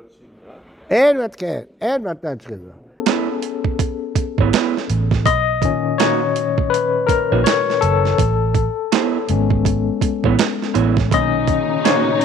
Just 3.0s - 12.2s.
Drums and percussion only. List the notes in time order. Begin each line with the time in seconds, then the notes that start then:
3.06 snare, closed hi-hat
3.42 closed hi-hat
3.64 kick
3.79 kick, closed hi-hat
4.15 kick, closed hi-hat
4.38 kick
4.53 snare, closed hi-hat
4.77 snare
4.90 closed hi-hat
5.11 kick, snare
5.26 kick, closed hi-hat
5.62 kick, closed hi-hat
6.00 snare, closed hi-hat
6.36 closed hi-hat
6.58 kick
6.74 closed hi-hat
7.09 kick, closed hi-hat
7.46 snare, closed hi-hat
7.70 snare
7.82 closed hi-hat
8.05 snare
8.18 kick, closed hi-hat
8.55 kick, closed hi-hat
8.92 snare, closed hi-hat
9.29 closed hi-hat
9.50 kick
9.65 kick, closed hi-hat
10.01 kick, closed hi-hat
10.24 kick
10.39 snare, closed hi-hat
10.62 snare
10.75 closed hi-hat
10.97 kick, snare
11.11 kick, closed hi-hat
11.48 kick, closed hi-hat
11.85 snare, closed hi-hat
12.21 closed hi-hat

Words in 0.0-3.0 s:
אין מתקן, אין מתנת שכימרא.